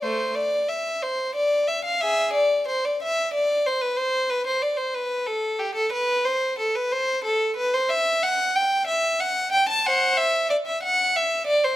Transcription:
\new Staff \with { instrumentName = "Violin" } { \time 12/8 \key c \major \tempo 4. = 61 <a c''>8 d''8 e''8 c''8 d''8 e''16 f''16 <aes' e''>8 d''8 c''16 d''16 e''8 d''8 c''16 b'16 | c''8 b'16 c''16 d''16 c''16 b'8 a'8 g'16 a'16 b'8 c''8 a'16 b'16 c''8 a'8 b'16 c''16 | \key e \minor e''8 fis''8 g''8 e''8 fis''8 g''16 a''16 <c'' fis''>8 e''8 d''16 e''16 fis''8 e''8 d''16 c''16 | }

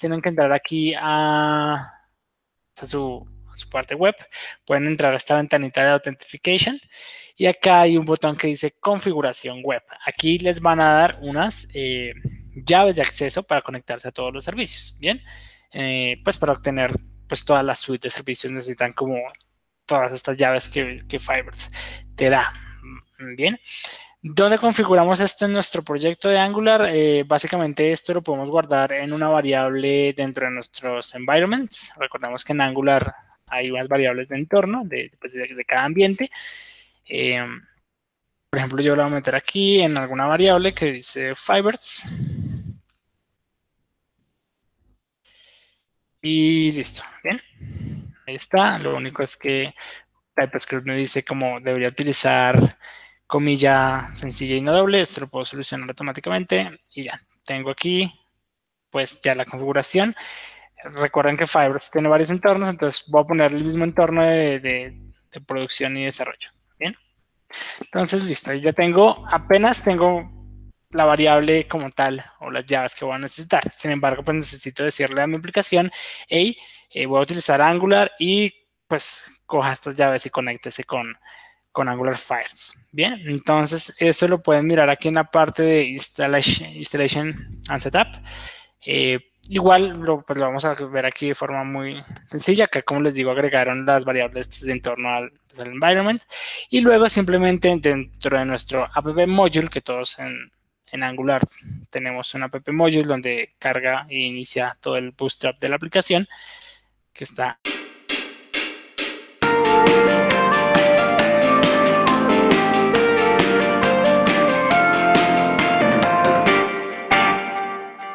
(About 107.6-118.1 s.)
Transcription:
<<
  \new Staff \with { instrumentName = "Analog synth lead" } { \time 4/4 \key g \minor \tempo 4 = 136 r1 | bes'8 a'8 bes'8 d''8 c''8 d''8 d''8 f''8 | d''2 c''8 a'8 g'8. r16 | bes'8 a'8 bes'8 d''8 c''8 d''8 d''8 c''8 |
f''2 f''8 d''8 c''8. r16 | g'8 r4 g'8 r2 | }
  \new Staff \with { instrumentName = "Clean electric guitar" } { \time 4/4 \key g \minor r1 | <g d' f' bes'>1 | <a c' g' a' ees''>1 | <g bes f' g' d''>2.~ <g bes f' g' d''>8 <f c' ees' a'>8~ |
<f c' ees' a'>1 | <g bes f' g' d''>8 r4 <g bes f' g' d''>8 r2 | }
  \new Staff \with { instrumentName = "Clean electric guitar" } { \time 4/4 \key g \minor r1 | g,8 bes8 d'8 f8 bes8 d'8 g'8 bes8 | a,8 c'8 ees'8 g8 c'8 ees'8 g'8 c'8 | g,8 bes8 d'8 f8 bes8 d'8 g'8 f,8 |
f,8 a8 ees'8 ees8 a8 ees'8 f'8 a8 | <g, d f bes d' g'>8 r4 <g, d f bes d' g'>8 r2 | }
  \new Staff \with { instrumentName = "Picked electric bass" } { \clef bass \time 4/4 \key g \minor r1 | g,,4 c,8 g,,8 g,,8 g,,8 g,,4 | a,,8 a,,8 a,,8 a,,8 a,,8 g,8 a,,4 | g,,4 c,8 g,,8 g,,8 g,,8 ees,8 f,,8 |
f,,8 f,,8 f,,8 f,,8 f,,8 ees,8 a,,4 | g,,8 r4 g,,8 r2 | }
  \new DrumStaff \with { instrumentName = "Drums" } \drummode { \time 4/4 hh4 hh4 hh4 hh4 | <hh bd>8 hh8 <hh bd sn>8 hh8 <hh bd>8 hh8 <hh bd sn>8 hh8 | <hh bd>8 hh8 <hh bd sn>8 hh8 <hh bd>8 hh8 <hh bd sn>8 hh8 | <hh bd>8 hh8 <hh bd sn>8 hh8 <hh bd>8 hh8 <hh bd sn>8 hh8 |
<hh bd>8 hh8 <hh bd sn>8 hh8 <bd sn>8 tommh16 tommh16 <bd toml>8 tomfh16 tomfh16 | <bd sn>4 r8 <cymc bd>8 r4 r4 | }
>>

